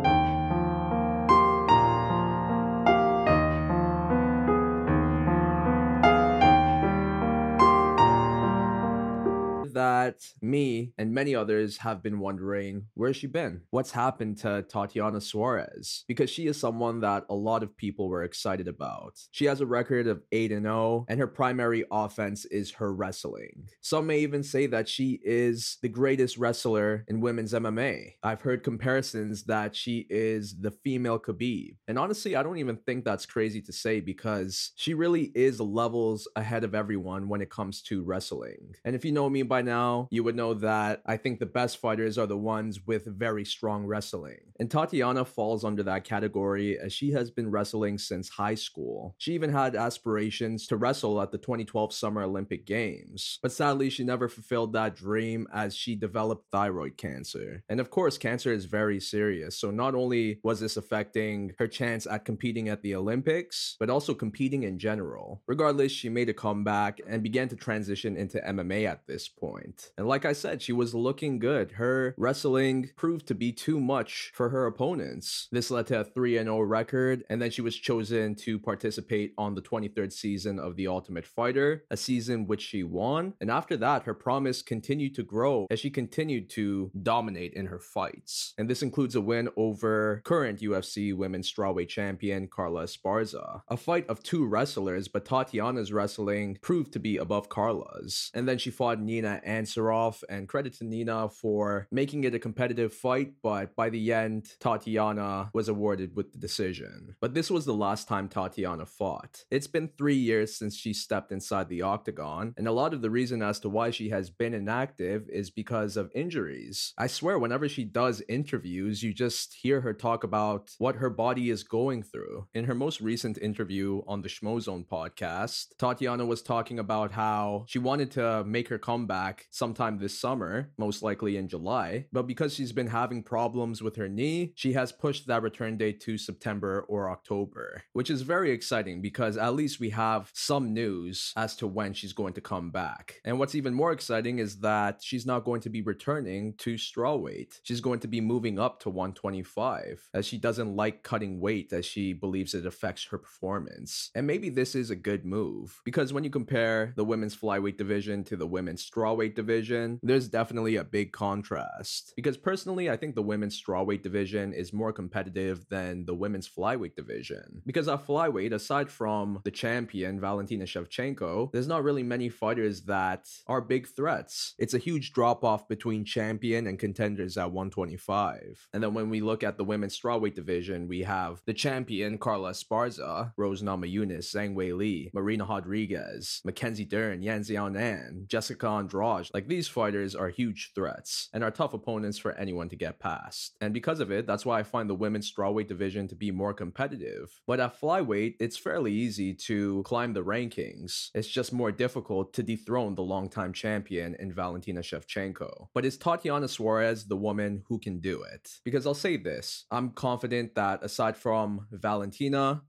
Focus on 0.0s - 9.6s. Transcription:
0, 0, Header, 1, 2, 480
1, 0, Start_track
1, 0, Tempo, 837989
1, 31, Time_signature, 4, 2, 24, 8
1, 510, Tempo, 802139
1, 2430, Tempo, 783290
1, 4830, Tempo, 837989
1, 5759, End_track
2, 0, Start_track
2, 0, Title_t, "Grand piano"
2, 0, Program_c, 0, 0
2, 0, Control_c, 0, 64, 127
2, 25, Note_on_c, 0, 79, 69
2, 34, Note_on_c, 0, 39, 42
2, 42, Control_c, 0, 64, 0
2, 125, Control_c, 0, 64, 127
2, 288, Note_on_c, 0, 53, 38
2, 523, Note_on_c, 0, 58, 42
2, 661, Note_off_c, 0, 53, 0
2, 747, Note_off_c, 0, 79, 0
2, 748, Note_on_c, 0, 84, 78
2, 757, Note_on_c, 0, 67, 38
2, 901, Note_off_c, 0, 58, 0
2, 968, Note_off_c, 0, 39, 0
2, 985, Note_on_c, 0, 82, 85
2, 990, Note_off_c, 0, 84, 0
2, 1000, Note_on_c, 0, 46, 43
2, 1139, Note_off_c, 0, 67, 0
2, 1232, Note_on_c, 0, 53, 37
2, 1381, Note_off_c, 0, 46, 0
2, 1469, Note_on_c, 0, 58, 43
2, 1615, Note_off_c, 0, 53, 0
2, 1691, Note_on_c, 0, 77, 72
2, 1703, Note_on_c, 0, 67, 38
2, 1707, Note_off_c, 0, 82, 0
2, 1852, Note_off_c, 0, 58, 0
2, 1931, Note_on_c, 0, 75, 70
2, 1939, Note_off_c, 0, 77, 0
2, 1940, Note_on_c, 0, 39, 52
2, 1945, Note_off_c, 0, 67, 0
2, 1959, Control_c, 0, 64, 0
2, 2063, Control_c, 0, 64, 127
2, 2188, Note_on_c, 0, 53, 47
2, 2430, Note_on_c, 0, 59, 48
2, 2578, Note_off_c, 0, 53, 0
2, 2661, Note_on_c, 0, 68, 49
2, 2821, Note_off_c, 0, 59, 0
2, 2888, Note_off_c, 0, 39, 0
2, 2904, Note_on_c, 0, 39, 57
2, 3052, Note_off_c, 0, 68, 0
2, 3148, Note_on_c, 0, 53, 49
2, 3382, Note_on_c, 0, 59, 45
2, 3530, Note_off_c, 0, 53, 0
2, 3616, Note_on_c, 0, 77, 85
2, 3619, Note_off_c, 0, 75, 0
2, 3625, Note_on_c, 0, 68, 49
2, 3766, Note_off_c, 0, 59, 0
2, 3836, Note_off_c, 0, 39, 0
2, 3847, Note_on_c, 0, 79, 84
2, 3859, Note_on_c, 0, 39, 52
2, 3860, Note_off_c, 0, 77, 0
2, 3865, Note_off_c, 0, 68, 0
2, 3875, Control_c, 0, 64, 0
2, 3983, Control_c, 0, 64, 127
2, 4102, Note_on_c, 0, 55, 45
2, 4341, Note_on_c, 0, 58, 48
2, 4490, Note_off_c, 0, 55, 0
2, 4571, Note_on_c, 0, 84, 89
2, 4579, Note_off_c, 0, 79, 0
2, 4585, Note_on_c, 0, 67, 48
2, 4728, Note_off_c, 0, 58, 0
2, 4802, Note_off_c, 0, 39, 0
2, 4807, Note_on_c, 0, 82, 86
2, 4821, Note_on_c, 0, 46, 49
2, 4822, Note_off_c, 0, 84, 0
2, 4967, Note_off_c, 0, 67, 0
2, 5066, Note_on_c, 0, 55, 41
2, 5198, Note_off_c, 0, 46, 0
2, 5295, Note_on_c, 0, 58, 38
2, 5441, Note_off_c, 0, 55, 0
2, 5541, Note_on_c, 0, 67, 34
2, 5688, Note_off_c, 0, 58, 0
2, 5759, Note_off_c, 0, 67, 0
2, 5759, Note_off_c, 0, 82, 0
2, 5759, End_track
0, 0, End_of_file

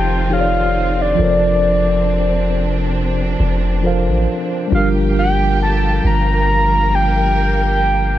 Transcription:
0, 0, Header, 1, 5, 480
1, 0, Start_track
1, 0, Key_signature, -2, "major"
1, 0, Tempo, 882353
1, 650, Time_signature, 4, 2, 24, 8
1, 4450, End_track
2, 0, Start_track
2, 0, Title_t, "Soft synth lead"
2, 0, Program_c, 0, 80
2, 0, Note_on_c, 0, 79, 96
2, 175, Note_off_c, 0, 79, 0
2, 180, Note_on_c, 0, 77, 108
2, 552, Note_on_c, 0, 74, 86
2, 560, Note_off_c, 0, 77, 0
2, 1505, Note_off_c, 0, 74, 0
2, 2581, Note_on_c, 0, 77, 93
2, 2658, Note_off_c, 0, 77, 0
2, 2821, Note_on_c, 0, 79, 99
2, 3039, Note_off_c, 0, 79, 0
2, 3060, Note_on_c, 0, 81, 106
2, 3279, Note_off_c, 0, 81, 0
2, 3300, Note_on_c, 0, 82, 110
2, 3780, Note_on_c, 0, 79, 110
2, 3788, Note_off_c, 0, 82, 0
2, 4450, Note_off_c, 0, 79, 0
2, 4450, End_track
3, 0, Start_track
3, 0, Title_t, "Tine electric piano"
3, 0, Program_c, 1, 4
3, 0, Control_c, 1, 64, 127
3, 0, Note_on_c, 1, 53, 76
3, 0, Note_on_c, 1, 63, 72
3, 0, Note_on_c, 1, 67, 71
3, 0, Note_on_c, 1, 69, 70
3, 0, Note_on_c, 1, 77, 83
3, 136, Note_off_c, 1, 53, 0
3, 143, Note_off_c, 1, 63, 0
3, 149, Note_off_c, 1, 67, 0
3, 159, Note_on_c, 1, 53, 46
3, 162, Note_off_c, 1, 77, 0
3, 165, Note_on_c, 1, 63, 44
3, 171, Note_off_c, 1, 69, 0
3, 172, Note_on_c, 1, 67, 43
3, 178, Note_on_c, 1, 69, 44
3, 184, Note_on_c, 1, 73, 43
3, 215, Note_off_c, 1, 73, 0
3, 220, Note_on_c, 1, 74, 52
3, 619, Note_off_c, 1, 53, 0
3, 626, Note_on_c, 1, 53, 65
3, 635, Note_on_c, 1, 65, 58
3, 639, Note_off_c, 1, 69, 0
3, 646, Note_on_c, 1, 69, 65
3, 647, Note_off_c, 1, 63, 0
3, 651, Note_off_c, 1, 67, 0
3, 656, Note_on_c, 1, 70, 64
3, 657, Control_c, 1, 64, 0
3, 666, Note_on_c, 1, 72, 58
3, 675, Note_off_c, 1, 74, 0
3, 676, Note_on_c, 1, 73, 58
3, 701, Note_off_c, 1, 73, 0
3, 712, Note_on_c, 1, 74, 76
3, 741, Control_c, 1, 64, 127
3, 2056, Note_off_c, 1, 53, 0
3, 2061, Note_off_c, 1, 65, 0
3, 2066, Note_off_c, 1, 69, 0
3, 2071, Note_off_c, 1, 70, 0
3, 2076, Note_off_c, 1, 72, 0
3, 2079, Note_on_c, 1, 53, 54
3, 2084, Note_on_c, 1, 65, 48
3, 2089, Note_on_c, 1, 69, 50
3, 2094, Note_on_c, 1, 70, 52
3, 2099, Note_off_c, 1, 74, 0
3, 2100, Note_on_c, 1, 72, 50
3, 2104, Note_on_c, 1, 77, 57
3, 2545, Note_on_c, 1, 55, 64
3, 2558, Note_on_c, 1, 62, 61
3, 2564, Note_off_c, 1, 53, 0
3, 2564, Note_off_c, 1, 65, 0
3, 2569, Note_off_c, 1, 69, 0
3, 2570, Note_on_c, 1, 65, 62
3, 2572, Note_off_c, 1, 70, 0
3, 2575, Note_off_c, 1, 72, 0
3, 2577, Note_off_c, 1, 77, 0
3, 2577, Control_c, 1, 64, 0
3, 2583, Note_on_c, 1, 67, 62
3, 2596, Note_on_c, 1, 70, 74
3, 2681, Control_c, 1, 64, 127
3, 4450, Note_off_c, 1, 55, 0
3, 4450, Note_off_c, 1, 62, 0
3, 4450, Note_off_c, 1, 65, 0
3, 4450, Note_off_c, 1, 67, 0
3, 4450, Note_off_c, 1, 70, 0
3, 4450, End_track
4, 0, Start_track
4, 0, Title_t, "String section"
4, 0, Program_c, 2, 48
4, 0, Note_on_c, 2, 51, 75
4, 0, Note_on_c, 2, 60, 71
4, 0, Note_on_c, 2, 65, 78
4, 628, Note_off_c, 2, 51, 0
4, 629, Note_off_c, 2, 65, 0
4, 649, Note_on_c, 2, 48, 69
4, 650, Note_on_c, 2, 62, 73
4, 2548, Note_off_c, 2, 60, 0
4, 2550, Note_off_c, 2, 48, 0
4, 2550, Note_off_c, 2, 62, 0
4, 2569, Note_on_c, 2, 53, 66
4, 2569, Note_on_c, 2, 58, 65
4, 2569, Note_on_c, 2, 67, 75
4, 3520, Note_off_c, 2, 67, 0
4, 3529, Note_on_c, 2, 70, 76
4, 4450, Note_off_c, 2, 53, 0
4, 4450, Note_off_c, 2, 58, 0
4, 4450, Note_off_c, 2, 70, 0
4, 4450, End_track
5, 0, Start_track
5, 0, Title_t, "808-style bass"
5, 0, Program_c, 3, 38
5, 0, Note_on_c, 3, 29, 100
5, 628, Note_off_c, 3, 29, 0
5, 650, Note_on_c, 3, 29, 108
5, 1828, Note_off_c, 3, 29, 0
5, 1850, Note_on_c, 3, 29, 105
5, 2220, Note_on_c, 3, 33, 96
5, 2228, Note_off_c, 3, 29, 0
5, 2325, Note_off_c, 3, 33, 0
5, 2570, Note_on_c, 3, 31, 110
5, 3268, Note_off_c, 3, 31, 0
5, 3289, Note_on_c, 3, 31, 100
5, 4450, Note_off_c, 3, 31, 0
5, 4450, End_track
0, 0, End_of_file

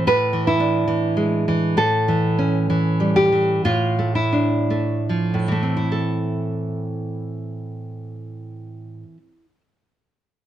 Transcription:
0, 0, Header, 1, 2, 480
1, 0, Start_track
1, 0, Key_signature, 0, "minor"
1, 0, Tempo, 811908
1, 33, Time_signature, 2, 2, 24, 8
1, 513, Tempo, 906344
1, 1473, Tempo, 944882
1, 1953, Tempo, 1052632
1, 2433, Tempo, 1214575
1, 2913, Tempo, 1156069
1, 4812, End_track
2, 0, Start_track
2, 0, Title_t, "Nylon-string guitar"
2, 0, Program_c, 0, 24
2, 41, Note_on_c, 0, 45, 45
2, 44, Note_on_c, 0, 71, 77
2, 195, Note_on_c, 0, 52, 39
2, 266, Note_off_c, 0, 71, 0
2, 279, Note_on_c, 0, 64, 63
2, 354, Note_on_c, 0, 62, 44
2, 511, Note_off_c, 0, 52, 0
2, 517, Note_on_c, 0, 52, 41
2, 671, Note_on_c, 0, 56, 40
2, 831, Note_off_c, 0, 52, 0
2, 837, Note_on_c, 0, 52, 38
2, 978, Note_off_c, 0, 45, 0
2, 978, Note_off_c, 0, 64, 0
2, 991, Note_on_c, 0, 45, 50
2, 994, Note_on_c, 0, 69, 72
2, 997, Note_off_c, 0, 62, 0
2, 998, Note_off_c, 0, 52, 0
2, 998, Note_off_c, 0, 56, 0
2, 1156, Note_on_c, 0, 52, 43
2, 1317, Note_on_c, 0, 61, 40
2, 1475, Note_off_c, 0, 52, 0
2, 1481, Note_on_c, 0, 52, 40
2, 1635, Note_on_c, 0, 55, 39
2, 1688, Note_off_c, 0, 69, 0
2, 1717, Note_on_c, 0, 67, 66
2, 1793, Note_off_c, 0, 52, 0
2, 1799, Note_on_c, 0, 52, 40
2, 1930, Note_off_c, 0, 45, 0
2, 1947, Note_off_c, 0, 67, 0
2, 1955, Note_off_c, 0, 61, 0
2, 1956, Note_off_c, 0, 55, 0
2, 1957, Note_off_c, 0, 52, 0
2, 1963, Note_on_c, 0, 45, 48
2, 1964, Note_on_c, 0, 65, 63
2, 2118, Note_on_c, 0, 57, 37
2, 2181, Note_off_c, 0, 65, 0
2, 2193, Note_on_c, 0, 64, 53
2, 2272, Note_on_c, 0, 62, 35
2, 2438, Note_off_c, 0, 57, 0
2, 2443, Note_on_c, 0, 57, 33
2, 2597, Note_on_c, 0, 53, 32
2, 2690, Note_off_c, 0, 45, 0
2, 2694, Note_on_c, 0, 45, 39
2, 2750, Note_on_c, 0, 52, 30
2, 2759, Note_off_c, 0, 57, 0
2, 2762, Note_off_c, 0, 53, 0
2, 2764, Note_on_c, 0, 57, 28
2, 2808, Note_on_c, 0, 60, 30
2, 2858, Note_off_c, 0, 64, 0
2, 2863, Note_on_c, 0, 64, 32
2, 2916, Note_off_c, 0, 62, 0
2, 2917, Note_off_c, 0, 57, 0
2, 2923, Note_on_c, 0, 69, 38
2, 4214, Note_off_c, 0, 45, 0
2, 4273, Note_off_c, 0, 52, 0
2, 4334, Note_off_c, 0, 60, 0
2, 4392, Note_off_c, 0, 64, 0
2, 4454, Note_off_c, 0, 69, 0
2, 4812, End_track
0, 0, End_of_file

